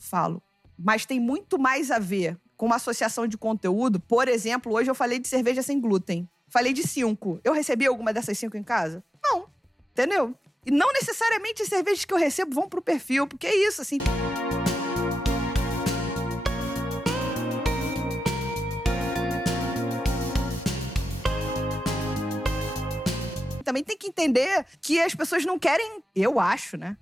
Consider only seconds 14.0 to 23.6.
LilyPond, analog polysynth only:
\new Staff \with { instrumentName = "Analog polysynth" } { \time 4/4 \key bes \minor \tempo 4 = 100 <des' f' bes'>4. r8 <des' f' bes'>8 <des' f' bes'>4. | <bes des' bes'>4 <c' des' ees'>4. r4. | <c' des' bes'>4 <c' des' bes'>4. r4. | <c' ees' aes'>4 <c' ees' aes'>4. r4. | }